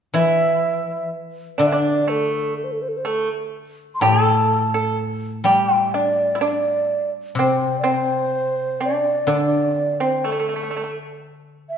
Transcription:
0.14 E3 E4 E5
1.58 D3 D4 D5
1.67 E5
1.72 D4 D5
2.08 A3 A4
2.57 A4
2.64 C5
2.72 A4
2.82 C5
2.89 A4
2.97 C5
3.05 A3 A4
3.95 C6
4.00 A2 G4 A5
4.23 A4
4.74 A4
5.44 G3 G4 G5
5.75 E4
5.94 D4 D5
6.35 E4
6.41 D4 D5
7.35 C3 C4
7.41 C5
7.79 D5
7.84 C4
7.88 C5
8.80 D4
8.86 D5
9.27 D3 D4
9.32 D5
9.72 C4
10.00 C4 C5
10.19 C5
10.24 A3 A4
10.32 A3
10.40 A3
10.49 A3
10.56 A3
10.63 A3
10.71 A3
10.77 A3
10.84 A3
11.69 E5

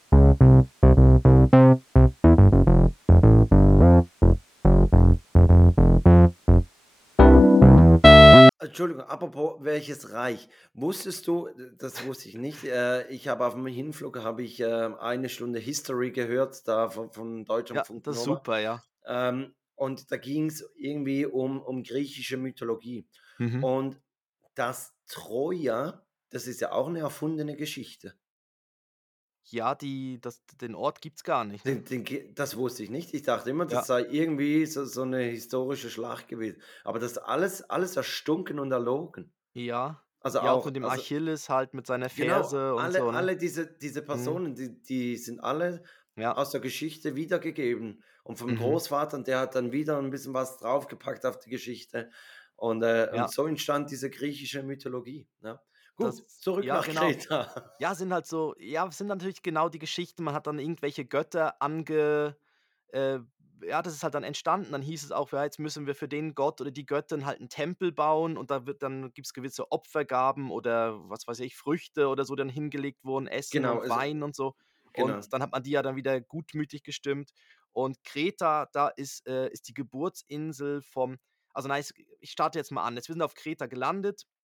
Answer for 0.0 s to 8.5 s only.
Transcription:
0.12 C#2
0.41 C2
0.83 C2
0.97 C2
1.25 C2
1.53 C3
1.96 C2
2.24 E2
2.38 G1
2.52 F#1
2.67 F1
3.09 F1
3.23 A1
3.51 G1
3.80 F2
4.22 F1
4.65 F#1
4.93 F1
5.35 F1
5.49 F1
5.78 F1
6.06 F2
6.48 F1
7.19 C2 G3 C4 D4 E4 B4
7.62 C2
7.76 E2
8.04 D2 E5
8.33 C3

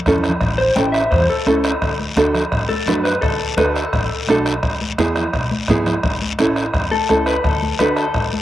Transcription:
0.06 E2 C#4 E4 A4, bombo low, bombo rim, low conga, short guiro
0.18 low conga
0.24 bombo rim, short guiro
0.29 low conga
0.41 A1, bombo low, bombo rim, high conga, long guiro
0.58 C5
0.76 A1 C#4 E4 A4 G5, bombo rim, high conga, short guiro
0.92 E5, bombo rim, short guiro
1.11 E2 C5, bombo low, bombo rim, high conga, long guiro
1.30 A4
1.46 C#2 C#4 E4 A4, bombo rim, high conga, short guiro
1.64 bombo rim, short guiro
1.82 D2, bombo low, bombo rim, high conga, long guiro
2.00 high conga
2.16 D2 D4 F#4 A4, bombo rim, high conga, short guiro
2.35 bombo rim, low conga, short guiro
2.52 A1, bombo low, bombo rim, high conga, long guiro
2.69 A4, high conga
2.86 F#2 D4 F#4 B4, bombo rim, high conga, low conga, short guiro
3.04 B4, bombo rim, short guiro
3.21 D2 A4, bombo low, bombo rim, high conga, long guiro
3.56 D2 D4 F#4 A4 B4, bombo rim, high conga, short guiro
3.74 A4, bombo rim, short guiro
3.93 A1, bombo low, bombo rim, high conga, long guiro
4.27 B1 D4 F#4 A4, bombo rim, high conga, short guiro
4.46 bombo rim, short guiro
4.63 E2, bombo low, bombo rim, high conga, long guiro
4.81 high conga
4.98 E2 B3 E4 G#4, bombo rim, high conga, short guiro
5.16 bombo rim, low conga, short guiro
5.33 B1, bombo low, bombo rim, high conga, long guiro
5.51 high conga
5.68 G#2 B3 E4 G#4, bombo low, bombo rim, low conga, short guiro
5.86 bombo rim, low conga, short guiro
6.03 A1, bombo low, bombo rim, high conga, long guiro
6.22 high conga
6.39 A1 C#4 E4 A4, bombo rim, high conga, short guiro
6.56 bombo rim, short guiro
6.74 E2, bombo low, bombo rim, high conga, long guiro
6.91 A4, high conga
7.09 C#2 C#4 E4 A4, bombo rim, high conga, short guiro
7.26 B4, bombo rim, short guiro
7.44 D2 A4, bombo low, bombo rim, high conga, long guiro
7.62 high conga
7.79 D2 D4 F#4 A4 B4, bombo rim, high conga, short guiro
7.95 A4, bombo rim, short guiro
8.14 A1, bombo low, bombo rim, high conga, long guiro
8.33 high conga

